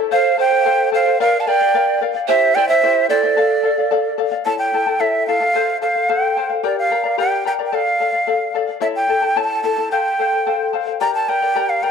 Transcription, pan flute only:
0.12 C5
0.38 C5
0.94 C5
1.20 A#4
1.40 F5
1.47 D5
2.28 C5
2.55 D5
2.69 C5
3.09 A4

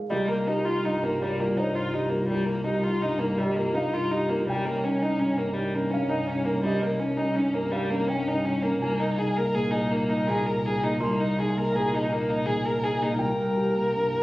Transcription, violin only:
0.11 G3
0.29 A#3
0.48 D#4
0.65 F4
0.85 D#4
1.04 A#3
1.23 G3
1.40 A#3
1.58 D#4
1.76 F4
1.94 D#4
2.10 A#3
2.28 G3
2.46 A#3
2.65 D#4
2.84 F4
3.02 D#4
3.19 A#3
3.38 G3
3.57 A#3
3.75 D#4
3.94 F4
4.11 D#4
4.30 A#3
4.48 G3
4.66 A#3
4.84 C#4
5.03 D#4
5.20 C#4
5.38 A#3
5.54 G3
5.75 A#3
5.91 C#4
6.10 D#4
6.27 C#4
6.45 A#3
6.65 G3
6.82 A#3
7.00 C#4
7.17 D#4
7.36 C#4
7.54 A#3
7.72 G3
7.91 A#3
8.08 C#4
8.28 D#4
8.45 C#4
8.63 A#3
8.81 A#3
9.00 D#4
9.19 G#4
9.37 A#4
9.55 G#4
9.71 D#4
9.91 A#3
10.09 D#4
10.29 G#4
10.46 A#4
10.66 G#4
10.84 D#4
11.01 A#3
11.20 D#4
11.40 G#4
11.58 A#4
11.76 G#4
11.94 D#4
12.12 A#3
12.30 D#4
12.47 G#4
12.65 A#4
12.84 G#4
13.03 D#4
13.22 A#4

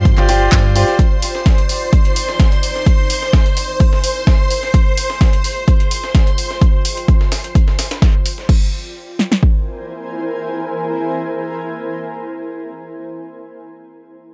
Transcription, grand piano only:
0.18 F4 G4 C5 D5 G5
0.29 F4 G4 C5 D5 G5
0.76 F4 G4 C5 D5 G5

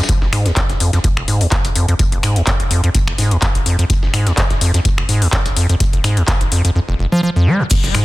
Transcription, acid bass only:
0.09 F2
0.22 F1
0.33 G#2
0.46 D#2
0.56 F2
0.69 F1
0.80 F2
0.93 F2
1.04 F2
1.17 F1
1.28 G#2
1.41 D#2
1.52 F2
1.65 F1
1.76 F2
1.88 F2
1.99 F2
2.12 F1
2.23 G#2
2.36 D#2
2.47 F2
2.60 F1
2.71 F2
2.84 F2
2.95 F2
3.08 F1
3.18 G#2
3.31 D#2
3.42 F2
3.55 F1
3.66 F2
3.79 F2
3.90 F2
4.03 F1
4.14 G#2
4.27 D#2
4.37 F2
4.50 F1
4.61 F2
4.74 F2
4.85 F2
4.98 F1
5.09 G#2
5.22 D#2
5.33 F2
5.46 F1
5.56 F2
5.69 F2
5.80 F2
5.93 F1
6.04 G#2
6.17 D#2
6.28 F2
6.41 F1
6.52 F2
6.65 F2
6.76 F2
6.89 F1
6.99 F1
7.12 F3
7.23 F3
7.36 F2
7.47 G#3
7.60 F2
7.71 F2
7.84 F1
7.95 G#2

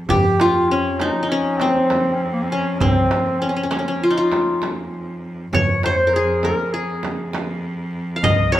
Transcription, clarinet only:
0.09 G4
0.40 F4
0.69 C#4
0.99 D#4
1.29 C#4
1.58 C4
2.13 C#4
2.23 C4
2.33 A#3
2.42 C4
2.50 C#4
2.80 C4
3.40 C#4
4.02 F4
4.15 F4
4.24 D#4
4.33 F4
5.53 C#5
5.84 C5
5.91 C#5
5.97 C5
6.13 G#4
6.44 A#4
6.73 G#4
8.23 D#5
8.53 C#5

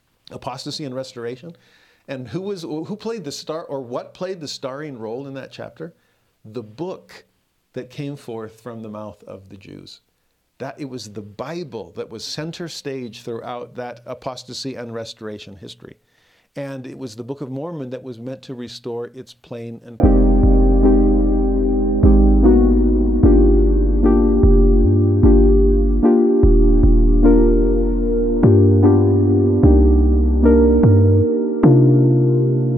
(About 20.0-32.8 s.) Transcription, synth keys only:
Already playing: D5 G5
20.03 G#3 C4 D#4 G4
20.83 G#3 C4 D#4 G4
22.03 G#3 C4 D#4 G4
22.43 A#3 B3 D#4 F#4
23.23 A#3 D4 F4 G4
24.03 A#3 D4 F4 G4
25.23 A#3 D4 F4 G4
26.03 A#3 D4 F4 G4
27.23 A#3 D4 F4 A#4
28.43 A#3 D4 F4 G4
28.83 B3 D4 F4 G4
29.63 A#3 D4 D#4 G4
30.43 A#3 D4 D#4 A#4
31.63 A#3 D4 D#4 F4

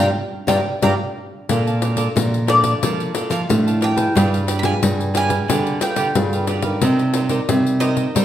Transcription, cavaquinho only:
0.48 D5 F5 G5
0.83 D5 F5 G5
1.49 A#4 D5 F5 A5
1.67 D5 F5 A5
1.81 A#4 D5 F5 A5
1.97 A#4 D5 F5 A5
2.47 A#4 D5 F5 A5
2.63 D5 F5 A5
2.83 A#4 D5 F5 A5
3.15 A#4 D5 F5 A5
3.30 A#4 D5 F5 A5
3.67 D5 F5 A5
3.81 A#4 D5 F5 A5
3.96 D5 F5 A5
4.15 D4 G4 B4 F5
4.33 G4 B4 F5
4.47 D4 G4 B4 F5
4.62 D4 G4 B4 F5
5.14 D4 G4 B4 F5
5.28 G4 B4 F5
5.48 D4 G4 B4 F5
5.80 D4 G4 B4 F5
5.96 D4 G4 B4 F5
6.33 G4 B4 F5
6.47 D4 G4 B4 F5
6.63 G4 B4 F5
6.82 D#4 A#4 C5 D#5
6.99 A#4 C5 D#5
7.14 D#4 A#4 C5 D#5
7.30 D#4 A#4 C5 D#5
7.80 D#4 A#4 C5 D#5
7.95 A#4 C5 D#5
8.15 D#4 A#4 C5 D#5

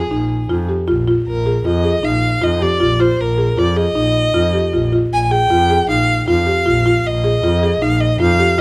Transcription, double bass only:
0.12 A#1
0.50 F2
0.88 A#1
1.27 A#1
1.65 F2
2.04 A#1
2.42 F2
2.81 A#1
3.20 A#1
3.58 F2
3.96 A#1
4.35 F2
4.73 A#1
5.12 A#1
5.50 F2
5.89 A#1
6.28 F2
6.66 A#1
7.05 A#1
7.43 F2
7.82 A#1
8.20 F2
8.57 A#1

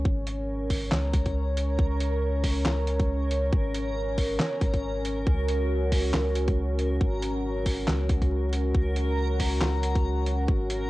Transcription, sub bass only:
0.05 G#1
0.92 C#2
1.79 C#2
2.66 C#2
3.53 G#1
4.61 G#1
5.27 C#2
6.14 C#2
7.01 G#1
7.88 C#2
8.75 C#2
9.61 C#2
10.48 G#1

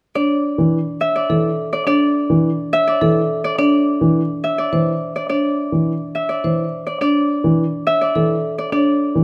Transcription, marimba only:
0.16 D4
1.30 A4
1.87 D4
3.01 A4
3.59 D4
4.73 C5
5.30 D4
6.44 C5
7.01 D4
8.15 A4
8.72 D4

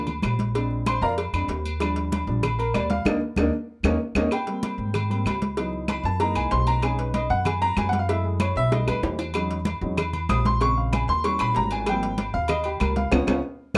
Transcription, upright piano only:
0.55 G#3 C4 D4
0.87 C5 C6
1.02 A#4 D5 F5 A#5
1.34 G#3 C4 D4
1.80 F3 G3 D4
2.27 F3 G3 D4
2.59 A#4
2.74 D5
2.90 F5
3.06 A#3 D4 D#4
3.38 A#3 D4 D#4
3.85 A#3 C#4 D#4
4.16 A#3 C#4 D#4
4.33 G5
4.47 G3 A#3 C4
5.10 G3 A#3 C4
5.57 E3 F#3 B3 D#4
5.90 B5
6.05 A5
6.20 E3 G#3 A#3 D#4 A#5
6.36 G#5
6.51 C6
6.67 A#5
6.82 G#3 C#4 D#4 G#5
6.99 B4
7.15 D#5
7.30 F#5
7.46 G#5
7.62 A#5
7.78 G#5
7.89 F#5
7.99 F5
8.08 G#3 A3 E4 E5
8.25 G#4
8.41 C#5
8.57 E5
8.72 G3 A3 D#4 D#5
8.88 B4
9.34 F#3 G#3 C#4 D#4
9.82 F#3 G#3 C#4 D#4
10.30 D#6
10.46 C6
10.60 C#3 G#3 C4 C#6
10.78 F5
10.94 G#5
11.09 C6
11.24 E3 G3 C#4 C#6
11.41 B5
11.56 A#5
11.72 G#5
11.88 F3 G3 A#3 C4 G5
12.34 F5
12.49 D#5
12.65 G4
12.80 A#4
12.97 F5
13.11 B3 C#4 F4
13.27 B3 C#4 F4

